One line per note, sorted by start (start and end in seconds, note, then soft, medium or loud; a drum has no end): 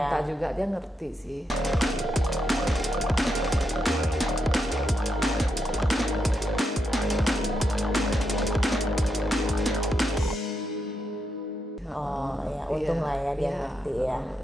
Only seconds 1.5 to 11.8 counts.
1.50 2.15 D#1 loud
1.50 10.13 D#4 medium
1.50 7.57 A#4 medium
1.50 4.85 F5 medium
1.50 4.85 F#5 medium
1.56 snare soft
1.56 closed hi-hat soft
1.65 snare loud
1.65 closed hi-hat medium
1.65 ride medium
1.73 kick loud
1.73 snare soft
1.82 snare loud
1.82 closed hi-hat medium
1.82 ride medium
1.90 closed hi-hat soft
1.99 closed hi-hat medium
1.99 ride medium
2.16 2.75 D#1 loud
2.16 kick loud
2.16 closed hi-hat medium
2.16 ride medium
2.24 closed hi-hat soft
2.32 closed hi-hat medium
2.32 ride medium
2.50 snare loud
2.50 closed hi-hat medium
2.50 ride medium
2.59 snare medium
2.67 kick loud
2.67 snare medium
2.67 snare soft
2.67 closed hi-hat medium
2.67 ride medium
2.71 3.00 D1 loud
2.71 snare medium
2.71 ride medium
2.75 snare loud
2.75 closed hi-hat soft
2.75 ride medium
2.80 snare medium
2.80 ride medium
2.84 closed hi-hat medium
2.84 ride medium
2.93 closed hi-hat soft
3.01 3.85 D#1 loud
3.01 closed hi-hat medium
3.01 ride medium
3.10 kick loud
3.18 snare loud
3.18 closed hi-hat medium
3.18 ride medium
3.27 snare medium
3.27 closed hi-hat soft
3.35 snare loud
3.35 closed hi-hat medium
3.35 ride medium
3.44 snare loud
3.44 ride medium
3.52 kick loud
3.52 snare loud
3.52 closed hi-hat medium
3.52 ride medium
3.61 snare loud
3.61 closed hi-hat soft
3.61 ride medium
3.69 closed hi-hat medium
3.69 ride medium
3.85 4.19 D#2 loud
3.85 snare loud
3.85 closed hi-hat medium
3.85 ride loud
3.95 ride soft
4.03 kick medium
4.03 closed hi-hat medium
4.03 ride medium
4.12 snare medium
4.12 closed hi-hat soft
4.20 4.70 D#1 loud
4.20 snare soft
4.20 closed hi-hat medium
4.20 ride medium
4.28 closed hi-hat soft
4.28 ride soft
4.37 closed hi-hat medium
4.37 ride medium
4.46 kick loud
4.54 snare loud
4.54 closed hi-hat medium
4.54 ride medium
4.63 closed hi-hat soft
4.71 4.87 C#2 loud
4.71 snare loud
4.71 closed hi-hat medium
4.71 ride medium
4.89 5.73 G#1 loud
4.89 10.13 G#3 medium
4.89 10.13 B4 medium
4.89 kick loud
4.89 closed hi-hat medium
4.89 ride medium
4.97 closed hi-hat soft
5.06 closed hi-hat medium
5.06 ride medium
5.23 snare loud
5.23 closed hi-hat medium
5.23 ride medium
5.31 snare medium
5.40 kick loud
5.40 snare soft
5.40 closed hi-hat medium
5.40 ride medium
5.48 closed hi-hat soft
5.57 closed hi-hat medium
5.57 ride medium
5.65 closed hi-hat soft
5.74 6.58 G#1 loud
5.74 closed hi-hat medium
5.74 ride medium
5.82 kick loud
5.90 snare loud
5.90 closed hi-hat medium
5.90 ride medium
5.99 snare medium
5.99 closed hi-hat soft
6.08 closed hi-hat medium
6.08 ride medium
6.25 kick loud
6.25 closed hi-hat medium
6.25 ride medium
6.34 snare soft
6.34 closed hi-hat soft
6.42 closed hi-hat medium
6.42 ride medium
6.59 snare loud
6.59 closed hi-hat medium
6.59 ride medium
6.68 ride soft
6.76 7.60 G#1 loud
6.76 kick medium
6.76 closed hi-hat medium
6.76 ride medium
6.85 closed hi-hat soft
6.93 snare medium
6.93 snare soft
6.93 closed hi-hat medium
6.93 ride medium
7.02 snare medium
7.02 closed hi-hat soft
7.10 snare loud
7.10 closed hi-hat medium
7.10 ride medium
7.19 kick loud
7.19 snare soft
7.27 snare loud
7.27 closed hi-hat medium
7.27 ride medium
7.36 closed hi-hat soft
7.44 closed hi-hat medium
7.44 ride medium
7.61 8.20 G#1 loud
7.61 10.15 G#4 medium
7.61 kick loud
7.61 closed hi-hat loud
7.61 ride medium
7.70 closed hi-hat soft
7.78 closed hi-hat medium
7.78 ride medium
7.94 snare loud
7.94 closed hi-hat medium
7.94 ride medium
8.05 snare medium
8.12 kick loud
8.12 snare loud
8.12 snare soft
8.12 closed hi-hat medium
8.12 ride medium
8.20 8.45 G1 loud
8.20 snare loud
8.20 closed hi-hat soft
8.20 ride medium
8.29 snare loud
8.29 closed hi-hat loud
8.29 ride medium
8.38 snare loud
8.38 closed hi-hat soft
8.38 ride medium
8.47 9.31 G#1 loud
8.47 closed hi-hat medium
8.47 ride medium
8.55 kick loud
8.63 snare loud
8.63 closed hi-hat medium
8.63 ride medium
8.72 snare soft
8.72 snare medium
8.72 closed hi-hat soft
8.81 closed hi-hat medium
8.81 ride medium
8.98 kick loud
8.98 closed hi-hat loud
8.98 ride medium
9.06 snare soft
9.06 closed hi-hat soft
9.14 closed hi-hat medium
9.14 ride medium
9.32 10.16 G#1 loud
9.32 snare loud
9.32 closed hi-hat loud
9.32 ride medium
9.40 ride soft
9.49 kick medium
9.49 closed hi-hat medium
9.49 ride medium
9.57 snare medium
9.57 closed hi-hat soft
9.66 snare soft
9.66 closed hi-hat loud
9.66 ride medium
9.74 closed hi-hat soft
9.74 ride soft
9.83 closed hi-hat medium
9.83 ride medium
9.92 kick loud
10.00 snare loud
10.00 closed hi-hat loud
10.00 ride medium
10.08 closed hi-hat soft
10.08 ride medium
10.17 10.33 D#1 loud
10.17 kick loud
10.17 crash medium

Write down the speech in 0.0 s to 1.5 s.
minta juga, dia ngerti sih.